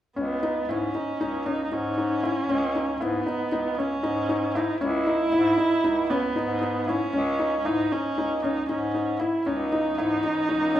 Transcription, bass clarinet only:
0.18 0.60 C#2 medium
0.70 0.91 G#2 medium
1.20 1.63 C#2 medium
1.72 2.36 G#2 medium
2.49 2.92 C#2 medium
3.01 3.22 G#2 medium
3.51 3.95 C#2 medium
4.04 4.68 G#2 medium
4.81 5.24 C#2 medium
5.34 5.55 G#2 medium
5.85 6.28 C#2 medium
6.36 7.01 G#2 medium
7.15 7.57 C#2 medium
7.66 7.87 G#2 medium
8.17 8.60 C#2 medium
8.69 9.33 G#2 medium
9.47 9.90 C#2 medium
9.98 10.20 G#2 medium
10.52 10.79 C#2 medium

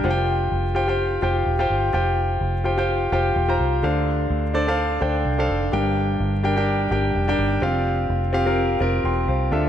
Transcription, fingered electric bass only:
0.04 0.48 F1 loud
0.52 1.19 F1 medium
1.22 1.45 F1 loud
1.46 1.68 E1 medium
1.70 1.92 G1 medium
1.94 2.38 F1 loud
2.41 3.08 F1 medium
3.12 3.34 F1 medium
3.36 3.58 E1 loud
3.59 3.81 C2 medium
3.83 4.27 D2 medium
4.30 4.98 D2 loud
5.02 5.24 D2 loud
5.25 5.47 C2 medium
5.49 5.71 F1 medium
5.73 6.17 G1 loud
6.20 6.88 G1 loud
6.91 7.13 G1 loud
7.15 7.37 F1 medium
7.39 7.61 G1 medium
7.62 8.06 F1 loud
8.10 8.77 F1 loud
8.81 9.03 F1 loud
9.04 9.26 E1 medium
9.28 9.50 C2 medium
9.51 9.68 D2 medium

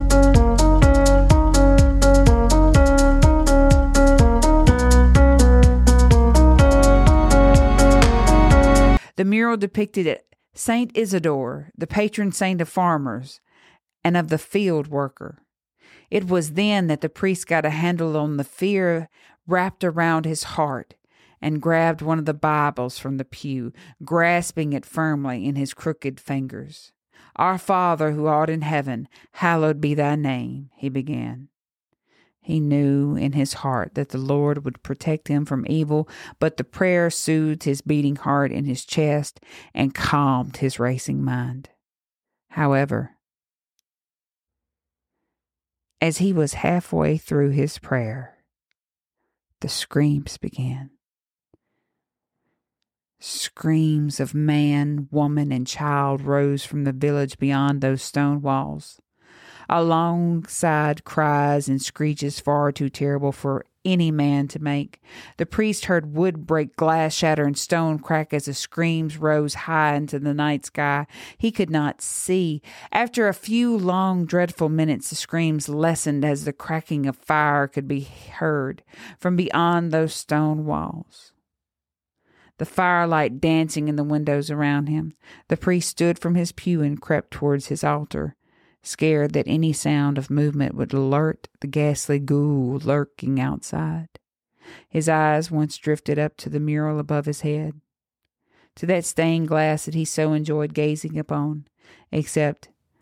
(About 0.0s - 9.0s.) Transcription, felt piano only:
0.10 0.26 C#4 medium
0.35 0.50 A#3 medium
0.59 0.74 D#4 medium
0.82 1.14 C#4 medium
1.30 1.46 D#4 medium
1.54 1.86 C#4 medium
2.02 2.18 C#4 medium
2.27 2.42 A#3 medium
2.51 2.67 D#4 medium
2.75 3.06 C#4 medium
3.23 3.39 D#4 medium
3.47 3.78 C#4 medium
3.95 4.11 C#4 medium
4.19 4.35 A#3 medium
4.43 4.59 D#4 medium
4.68 4.99 B3 medium
5.15 5.31 C#4 medium
5.39 5.71 B3 medium
5.87 6.02 B3 medium
6.10 6.26 A#3 medium
6.34 6.50 D#4 medium
6.59 6.90 C#4 medium
7.07 7.22 D#4 medium
7.31 7.62 C#4 medium
7.78 7.94 C#4 medium
8.02 8.18 A#3 medium
8.27 8.43 D#4 medium
8.51 8.82 C#4 medium

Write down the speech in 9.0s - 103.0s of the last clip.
The mural depicted Saint Isidore, the patron saint of farmers and of the field worker. It was then that the priest got a handle on the fear wrapped around his heart and grabbed one of the Bibles from the pew, grasping it firmly in his crooked fingers. Our Father who art in heaven, hallowed be thy name, he began. He knew in his heart that the Lord would protect him from evil, but the prayer soothed his beating heart in his chest and calmed his racing mind. However, as he was halfway through his prayer, the screams began. Screams of man, woman, and child rose from the village beyond those stone walls alongside cries and screeches far too terrible for any man to make. The priest heard wood break, glass shatter, and stone crack as the screams rose high into the night sky. He could not see. After a few long, dreadful minutes, the screams lessened as the cracking of fire could be heard from beyond those stone walls. The firelight dancing in the windows around him. The priest stood from his pew and crept towards his altar scared that any sound of movement would alert the ghastly ghoul lurking outside. His eyes once drifted up to the mural above his head, to that stained glass that he so enjoyed gazing upon, except